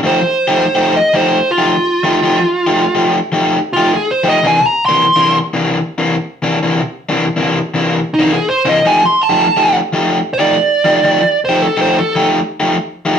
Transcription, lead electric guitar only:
0.06 C5
0.96 D#5
1.16 C5
1.51 F4
3.73 F4
3.93 G#4
4.11 C5
4.29 D#5
4.47 G#5
4.66 A#5
4.86 C6
8.14 D#4
8.33 G#4
8.50 C5
8.69 D#5
8.87 G#5
9.05 C6
9.23 A5
10.33 D5
11.45 C5
11.62 A4
11.81 C5
11.99 A4

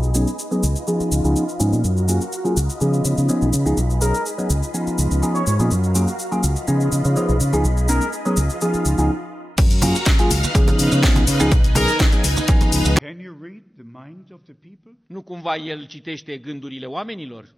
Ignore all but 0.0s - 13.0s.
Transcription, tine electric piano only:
0.14 F#3 B3 C#4 D#4 G#4
0.51 F#3 B3 C#4 D#4 G#4
0.87 F3 B3 C#4 D#4 G#4
1.24 F3 B3 C#4 D#4 G#4
1.59 F3 B3 C#4 D#4 G#4
2.08 F#3 A#3 C#4 F4 G#4
2.44 F#3 A#3 C#4 F4 G#4
2.80 F3 B3 C#4 D#4 G#4
3.29 F3 B3 C#4 D#4 G#4
3.66 F3 B3 C#4 D#4 G#4
4.01 F#3 B3 C#4 D#4 G#4
4.38 F#3 B3 C#4 D#4 G#4
4.74 F3 B3 C#4 D#4 G#4
5.22 F3 B3 C#4 D#4 G#4
5.59 F3 B3 C#4 D#4 G#4
5.95 F#3 A#3 C#4 F4 G#4
6.31 F#3 A#3 C#4 F4 G#4
6.68 F3 B3 C#4 D#4 G#4
7.16 F3 B3 C#4 D#4 G#4
7.53 F3 B3 C#4 D#4 G#4
7.88 F#3 B3 C#4 D#4 G#4
8.25 F#3 B3 C#4 D#4 G#4
8.61 F3 B3 C#4 D#4 G#4
8.98 F3 B3 C#4 D#4 G#4
9.82 F#3 A#3 C#4 F4 G#4
10.19 F#3 A#3 C#4 F4 G#4
10.55 F3 B3 C#4 D#4 G#4
11.03 F3 B3 C#4 D#4 G#4
11.40 F3 B3 C#4 D#4 G#4
11.76 F#3 B3 C#4 D#4 G#4
12.12 F#3 B3 C#4 D#4 G#4
12.48 F3 B3 C#4 D#4 G#4

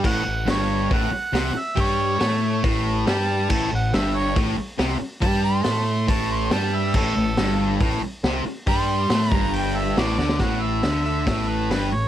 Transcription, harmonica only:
0.07 F#5
0.51 C#5
0.94 F#5
1.59 E5
1.81 C#5
3.09 A5
3.75 F#5
3.95 E5
4.16 C#5
5.24 A5
5.45 C6
6.11 A5
6.32 C6
6.53 A5
6.76 E5
6.96 A4
8.70 C6
9.33 A#5
9.55 G5
9.77 E5
9.98 D5
10.41 F#5
10.62 E5
11.06 E5
11.49 B4
11.92 C#5

